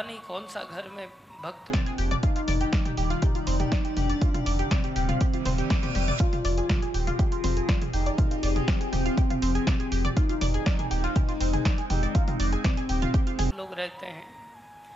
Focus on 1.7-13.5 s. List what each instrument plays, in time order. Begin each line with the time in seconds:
Already playing: ambient pad F3 A#3 D4, soft synth lead C4
1.73 synth arpeggio sound D5 D6, kick, snare, closed hi-hat, mid tom
1.86 synth arpeggio sound G#4 G#5, closed hi-hat
1.98 analog synth bass F1, synth arpeggio sound G4 G5, open hi-hat
2.11 synth arpeggio sound D5 D6, closed hi-hat, mid tom
2.23 ambient pad C3 D#3 G3 D5, soft synth lead D#4, synth arpeggio sound F4 F5, kick, closed hi-hat
2.36 synth arpeggio sound F4 F5, closed hi-hat
2.48 analog synth bass F1, synth arpeggio sound D5 D6, mid tom, open hi-hat
2.61 synth arpeggio sound G4 G5, closed hi-hat
2.73 synth arpeggio sound D5 D6, kick, snare, closed hi-hat
2.85 synth arpeggio sound G4 G5, closed hi-hat, mid tom
2.97 analog synth bass D#1, synth arpeggio sound G4 G5, open hi-hat
3.10 synth arpeggio sound F4 F5, closed hi-hat
3.22 soft synth lead D#4, synth arpeggio sound G4 G5, kick, closed hi-hat, mid tom
3.35 synth arpeggio sound F4 F5, closed hi-hat
3.47 analog synth bass F1, synth arpeggio sound C4 C5, open hi-hat
3.60 synth arpeggio sound G4 G5, closed hi-hat, mid tom
3.72 synth arpeggio sound D5 D6, kick, snare, closed hi-hat
3.85 synth arpeggio sound G4 G5, closed hi-hat
3.97 analog synth bass F1, soft synth lead D4, synth arpeggio sound G4 G5, mid tom, open hi-hat
4.10 synth arpeggio sound D5 D6, closed hi-hat
4.21 synth arpeggio sound F4 F5, kick, closed hi-hat
4.34 synth arpeggio sound F4 F5, closed hi-hat, mid tom
4.46 analog synth bass F1, synth arpeggio sound D5 D6, open hi-hat
4.59 synth arpeggio sound G4 G5, closed hi-hat
4.71 soft synth lead C4, synth arpeggio sound D5 D6, kick, snare, closed hi-hat, mid tom
4.84 synth arpeggio sound G4 G5, closed hi-hat
4.96 analog synth bass D#1, synth arpeggio sound G4 G5, open hi-hat
5.09 synth arpeggio sound F4 F5, closed hi-hat, mid tom
5.21 synth arpeggio sound G4 G5, kick, closed hi-hat, reverse cymbal
5.34 synth arpeggio sound F4 F5, closed hi-hat
5.45 analog synth bass D#1, synth arpeggio sound C4 C5, mid tom, open hi-hat
5.58 synth arpeggio sound G4 G5, closed hi-hat
5.70 synth arpeggio sound D5 D6, kick, snare, closed hi-hat
5.83 synth arpeggio sound G4 G5, closed hi-hat, mid tom, high tom
5.95 analog synth bass F1, synth arpeggio sound G4 G5, open hi-hat, mid tom
6.08 synth arpeggio sound D5 D6, closed hi-hat, mid tom
6.20 ambient pad F3 C4 G4 G#4, synth arpeggio sound F4 F5, soft synth lead F4, kick, closed hi-hat
6.33 synth arpeggio sound F4 F5, closed hi-hat, mid tom
6.45 analog synth bass F1, synth arpeggio sound D5 D6, open hi-hat
6.58 synth arpeggio sound G#4 G#5, closed hi-hat
6.69 synth arpeggio sound D5 D6, kick, snare, closed hi-hat, mid tom
6.82 synth arpeggio sound G#4 G#5, closed hi-hat
6.94 analog synth bass D#1, synth arpeggio sound G4 G5, open hi-hat
7.07 synth arpeggio sound F4 F5, closed hi-hat, mid tom
7.19 soft synth lead F4, synth arpeggio sound G4 G5, kick, closed hi-hat
7.32 synth arpeggio sound F4 F5, closed hi-hat
7.44 analog synth bass F1, synth arpeggio sound C4 C5, mid tom, open hi-hat
7.57 synth arpeggio sound G#4 G#5, closed hi-hat
7.69 synth arpeggio sound D5 D6, kick, snare, closed hi-hat
7.82 synth arpeggio sound G#4 G#5, closed hi-hat, mid tom
7.93 analog synth bass F1, soft synth lead D#4, synth arpeggio sound G4 G5, open hi-hat
8.06 synth arpeggio sound D5 D6, closed hi-hat
8.18 synth arpeggio sound F4 F5, kick, closed hi-hat, mid tom
8.31 synth arpeggio sound F4 F5, closed hi-hat
8.43 analog synth bass F1, synth arpeggio sound D5 D6, open hi-hat
8.56 synth arpeggio sound G#4 G#5, closed hi-hat, mid tom
8.68 soft synth lead C4, synth arpeggio sound D5 D6, kick, snare, closed hi-hat
8.81 synth arpeggio sound G#4 G#5, closed hi-hat
8.93 analog synth bass D#1, synth arpeggio sound G4 G5, mid tom, open hi-hat
9.05 synth arpeggio sound F4 F5, closed hi-hat
9.17 synth arpeggio sound G4 G5, kick, closed hi-hat
9.30 synth arpeggio sound F4 F5, closed hi-hat, mid tom
9.42 analog synth bass F1, synth arpeggio sound C4 C5, open hi-hat
9.55 synth arpeggio sound G#4 G#5, closed hi-hat
9.67 synth arpeggio sound D5 D6, kick, snare, closed hi-hat, mid tom
9.80 synth arpeggio sound G#4 G#5, closed hi-hat
9.92 analog synth bass F1, synth arpeggio sound G4 G5, open hi-hat
10.05 synth arpeggio sound D5 D6, closed hi-hat, mid tom
10.17 ambient pad G#3 C4 D#4, soft synth lead D#4, synth arpeggio sound F4 F5, kick, closed hi-hat
10.29 synth arpeggio sound F4 F5, closed hi-hat
10.41 analog synth bass F1, synth arpeggio sound D5 D6, mid tom, open hi-hat
10.54 synth arpeggio sound G#4 G#5, closed hi-hat
10.66 synth arpeggio sound D5 D6, kick, snare, closed hi-hat
10.79 synth arpeggio sound G#4 G#5, closed hi-hat, mid tom
10.91 analog synth bass D#1, synth arpeggio sound G4 G5, open hi-hat
11.04 synth arpeggio sound F4 F5, closed hi-hat
11.16 soft synth lead D#4, synth arpeggio sound G4 G5, kick, closed hi-hat, mid tom
11.28 synth arpeggio sound F4 F5, closed hi-hat
11.40 analog synth bass F1, synth arpeggio sound C4 C5, open hi-hat
11.53 synth arpeggio sound G#4 G#5, closed hi-hat, mid tom
11.65 synth arpeggio sound D5 D6, kick, snare, closed hi-hat
11.78 synth arpeggio sound G#4 G#5, closed hi-hat
11.90 analog synth bass F1, soft synth lead D#4, synth arpeggio sound G4 G5, mid tom, open hi-hat
12.03 synth arpeggio sound D5 D6, closed hi-hat
12.15 synth arpeggio sound F4 F5, kick, closed hi-hat
12.28 synth arpeggio sound F4 F5, closed hi-hat, mid tom
12.40 analog synth bass F1, synth arpeggio sound D5 D6, open hi-hat
12.52 synth arpeggio sound G#4 G#5, closed hi-hat
12.64 soft synth lead C4, synth arpeggio sound D5 D6, kick, snare, closed hi-hat, mid tom
12.77 synth arpeggio sound G#4 G#5, closed hi-hat
12.89 analog synth bass D#1, synth arpeggio sound G4 G5, open hi-hat
13.02 synth arpeggio sound F4 F5, closed hi-hat, mid tom
13.14 synth arpeggio sound G4 G5, kick, closed hi-hat
13.27 synth arpeggio sound F4 F5, closed hi-hat
13.39 analog synth bass F1, synth arpeggio sound G#4 G#5, mid tom, open hi-hat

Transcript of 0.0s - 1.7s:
नहीं कौन सा घर में भक्त